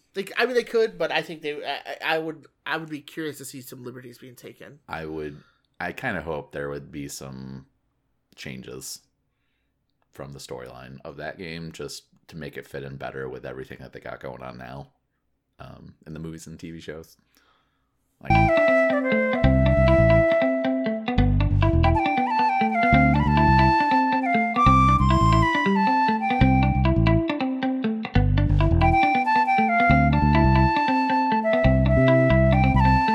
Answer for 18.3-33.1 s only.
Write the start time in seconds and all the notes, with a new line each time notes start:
Already playing: A1 G5
18.35 E4
18.49 E5
18.57 D4
18.68 C4
18.90 C4 D5
19.03 C5
19.12 A3
19.33 B3 E5
19.44 C2 C4
19.66 D4
19.77 C2
19.88 E4
19.98 A1
20.10 E4
20.32 muted clean electric guitar stroke
20.42 C4
20.65 C4
20.86 A3
21.08 B3
21.18 G1 B3
21.40 D4
21.51 G1
21.62 E4
21.73 E1
21.84 E4 G5
21.95 A5
21.99 G5
22.06 D4
22.18 B3
22.27 A5 B5
22.39 B3
22.49 G5
22.61 A3
22.70 G5
22.75 F5
22.83 B3
22.92 D2 C4
23.14 D4 A5
23.20 B5
23.26 D2 A5
23.37 E4
23.47 C2
23.59 E4
23.80 D4
23.91 C4
24.13 C4
24.22 F5 G5
24.35 A3
24.56 B3 D6
24.66 C2 C4
24.89 D4
24.99 C2 C6
25.10 E4
25.21 A1
25.33 E4
25.43 B5
25.55 D4
25.66 G3
25.76 A5
25.87 C4
26.08 A3
26.20 G5
26.30 B3
26.41 C2 C4
26.63 D4
26.75 C2
26.85 E4
26.96 A1
27.07 E4
27.30 D4
27.41 C4
27.63 C4
27.84 A3
28.05 muted clean electric guitar stroke
28.15 G1 B3
28.38 D4
28.49 G1
28.60 E4
28.71 E1
28.81 E4 G5
28.92 G5
29.03 D4
29.15 B3
29.26 A5
29.36 B3
29.46 G5
29.58 A3
29.69 F5
29.80 B3
29.89 D2 C4
30.12 D4 A5
30.22 D2
30.35 E4
30.44 C2
30.56 E4
30.76 D4
30.88 C4
31.10 C4
31.32 A3
31.44 E5
31.53 B3
31.64 C2 C4
31.86 D4 E5
31.97 C3
32.08 E4
32.30 C2 E4
32.52 D4 G5
32.64 C4
32.74 C2 B5
32.80 A5
32.85 C4
33.08 A3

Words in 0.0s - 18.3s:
They, I mean, they could, but I think they. I, I I would. I would be curious to see some liberties being taken. I would. I kind of hope there would be some changes from the storyline of that game, just to make it fit in better with everything that they got going on now, um, in the movies and TV shows. I